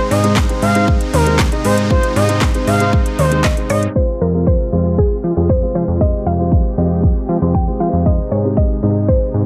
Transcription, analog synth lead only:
0.11 0.33 D#5 medium
0.62 0.84 F5 medium
1.14 1.35 A#4 medium
1.65 1.76 C5 medium
1.90 2.12 C5 loud
2.16 2.38 D#5 medium
2.67 2.89 F5 medium
3.19 3.41 C5 medium
3.70 3.81 D#5 medium

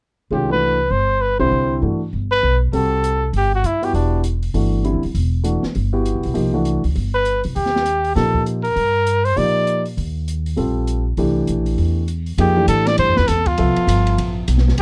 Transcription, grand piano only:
0.31 0.48 D#3 soft
0.31 0.48 G#3 soft
0.31 0.48 C#4 soft
0.31 0.48 F4 medium
0.50 0.76 E3 soft
0.50 0.76 A3 soft
0.50 0.76 D4 soft
0.50 0.77 F#4 soft
1.39 1.80 D3 medium
1.39 1.80 G3 medium
1.39 1.80 C4 medium
1.39 1.80 E4 medium
1.82 1.99 E3 soft
1.82 1.99 A3 soft
1.82 1.99 D4 soft
1.82 1.99 F#4 soft
2.73 3.18 G3 soft
2.73 3.18 C4 soft
2.73 3.18 F#4 soft
2.73 3.18 A4 medium
3.82 4.22 B3 medium
3.82 4.22 E4 medium
3.82 4.22 F#4 medium
3.82 4.22 G4 medium
4.54 4.83 E3 soft
4.54 4.83 A3 soft
4.54 4.84 D4 soft
4.54 4.84 F#4 soft
4.84 5.01 D3 medium
4.84 5.01 G3 soft
4.84 5.01 C4 soft
4.84 5.01 E4 medium
5.44 5.61 E3 soft
5.44 5.61 A3 soft
5.44 5.61 D4 soft
5.44 5.61 F#4 medium
5.93 6.33 B3 medium
5.93 6.33 E4 soft
5.93 6.33 F#4 medium
5.93 6.33 G4 medium
6.34 6.51 F3 medium
6.34 6.51 A#3 soft
6.34 6.51 D#4 soft
6.34 6.52 G4 medium
6.54 6.80 E3 medium
6.54 6.80 A3 soft
6.54 6.80 D4 medium
6.54 6.80 F#4 medium
8.16 8.61 F3 soft
8.16 8.61 A#3 soft
8.16 8.61 D#4 soft
8.16 8.61 G4 medium
9.36 9.81 F3 medium
9.36 9.81 A#3 soft
9.36 9.82 D#4 soft
9.36 9.81 G4 medium
10.56 11.02 G3 soft
10.56 11.02 C4 soft
10.56 11.02 F4 soft
10.56 11.02 A4 medium
11.18 12.01 E3 medium
11.18 12.01 A3 medium
11.18 12.01 D4 medium
11.18 12.01 G4 medium
12.38 12.55 F3 medium
12.38 12.55 A#3 medium
12.38 12.55 D#4 medium
12.38 12.55 G#4 medium
12.57 13.21 E3 medium
12.57 13.21 A3 medium
12.57 13.22 D4 medium
12.57 13.22 G4 medium
13.58 14.41 F3 medium
13.58 14.41 B3 medium
13.58 14.42 A4 medium
13.58 14.42 E5 medium

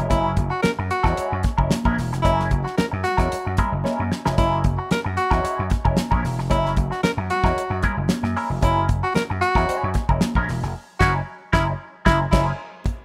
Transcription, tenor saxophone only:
0.10 0.32 E4 loud
0.50 0.61 F#4 loud
0.62 0.71 A#4 medium
0.91 1.41 F#4 loud
2.22 2.45 E4 loud
2.64 2.75 F#4 medium
2.78 2.86 A#4 medium
3.04 3.55 F#4 loud
4.38 4.59 E4 loud
4.78 4.88 F#4 medium
4.92 5.00 A#4 medium
5.17 5.68 F#4 loud
6.50 6.72 E4 loud
6.92 7.02 F#4 medium
7.03 7.12 A#4 medium
7.31 7.81 F#4 loud
8.64 8.85 E4 loud
9.03 9.14 F#4 loud
9.15 9.24 A#4 medium
9.41 9.92 F#4 loud
10.99 11.14 F#4 loud
11.53 11.67 E4 loud
12.06 12.20 E4 loud
12.32 12.46 E4 medium

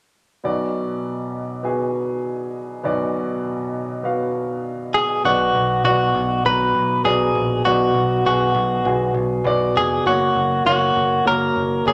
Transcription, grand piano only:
0.44 2.81 B1 medium
0.44 2.81 B2 medium
0.44 1.39 B3 medium
0.44 1.39 F#4 medium
0.44 1.40 D5 medium
1.63 2.59 B3 medium
1.63 2.59 F#4 soft
1.63 2.60 G#4 medium
2.83 5.21 B1 medium
2.83 5.21 B2 medium
2.83 3.79 B3 medium
2.83 3.79 F#4 medium
2.83 3.80 D5 medium
4.03 4.99 B3 medium
4.03 4.99 F#4 soft
4.03 5.00 F5 medium
5.25 6.11 B2 medium
5.25 5.72 B3 medium
5.25 5.73 F#4 soft
5.25 5.73 D5 medium
5.85 6.32 B3 medium
5.85 6.33 F#4 medium
5.85 6.33 D5 medium
6.44 6.92 B3 medium
6.44 6.93 F#4 medium
6.44 6.93 A#5 medium
7.05 7.53 B3 medium
7.05 7.53 F#4 medium
7.05 7.53 D5 medium
7.65 8.52 B2 medium
7.65 8.13 B3 medium
7.65 8.13 F#4 medium
7.65 8.14 D5 medium
8.26 8.73 B3 medium
8.26 8.73 F#4 medium
8.26 8.74 G#4 medium
8.85 9.33 B3 medium
8.85 9.33 F#4 soft
8.85 9.33 G#4 medium
9.45 9.93 B3 medium
9.45 9.93 F#4 medium
9.45 9.94 D5 medium
10.06 10.53 A#3 medium
10.06 10.53 F#4 medium
10.06 10.54 C#5 medium
10.66 11.13 A#3 medium
10.66 11.14 F#4 medium
10.66 11.14 C#5 medium
11.25 11.73 A#3 medium
11.25 11.73 F#4 medium
11.25 11.74 C#5 medium
11.86 11.93 A#3 medium
11.86 11.93 F#4 medium
11.86 11.93 C#5 medium

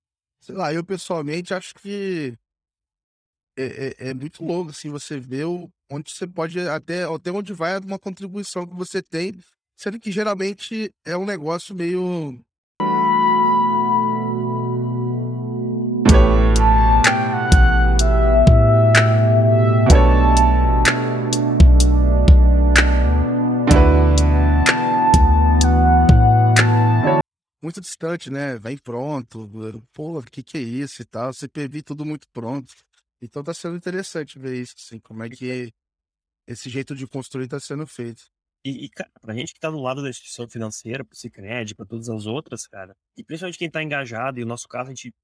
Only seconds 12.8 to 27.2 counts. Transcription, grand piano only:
12.80 16.03 G3 medium
12.80 16.04 D4 medium
12.80 16.05 F#4 medium
12.80 16.07 A4 medium
12.80 16.10 B4 medium
16.05 19.84 A2 medium
16.05 19.85 A3 medium
16.10 19.86 G4 medium
16.10 19.87 B4 medium
16.14 19.88 C#5 medium
19.86 23.65 B2 medium
19.86 23.66 B3 medium
19.91 23.67 D4 medium
19.91 23.68 A4 medium
19.95 23.69 C#5 medium
23.67 26.98 D3 medium
23.67 27.00 D4 medium
23.72 27.01 E4 medium
23.72 27.02 F#4 medium
23.76 27.03 B4 medium
27.03 27.21 D3 soft
27.03 27.21 D4 soft
27.03 27.21 E4 soft
27.03 27.21 F#4 soft
27.07 27.21 C#5 medium

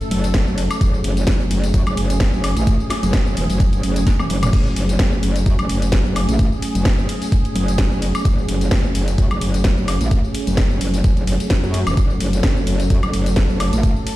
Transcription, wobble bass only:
0.11 0.45 F#1 loud
0.47 0.68 F#1 medium
0.81 1.03 F#1 loud
1.04 1.26 F#1 loud
1.28 1.72 F#1 loud
1.74 1.85 F#2 loud
1.87 1.96 F#1 loud
1.97 2.31 F#1 loud
2.33 2.55 F#1 loud
2.56 2.78 A1 loud
3.03 3.35 F#1 loud
3.37 3.48 E1 loud
3.50 3.82 F#1 loud
3.83 4.05 F#1 loud
4.30 4.51 F#1 medium
4.53 4.75 F#1 loud
4.76 4.98 F#1 loud
5.00 5.44 F#1 loud
5.46 5.57 F#2 loud
5.59 5.68 F#1 loud
5.69 6.03 F#1 loud
6.05 6.27 F#1 loud
6.29 6.50 A1 loud
6.75 7.07 F#1 loud
7.55 7.89 F#1 loud
7.91 8.13 F#1 loud
8.25 8.47 F#1 loud
8.48 8.70 F#1 loud
8.72 9.17 F#1 loud
9.18 9.29 F#2 loud
9.31 9.40 F#1 loud
9.41 9.75 F#1 loud
9.77 9.99 F#1 loud
10.01 10.22 A1 loud
10.47 10.79 F#1 loud
10.81 11.03 F#1 loud
11.04 11.38 F#1 medium
11.63 11.85 F#2 loud
11.87 11.96 E1 loud
11.97 12.19 F#1 loud
12.20 12.42 F#1 loud
12.44 12.89 F#1 loud
12.90 13.01 F#2 loud
13.03 13.12 F#1 loud
13.14 13.48 F#1 loud
13.50 13.71 F#1 loud
13.73 13.94 A1 loud

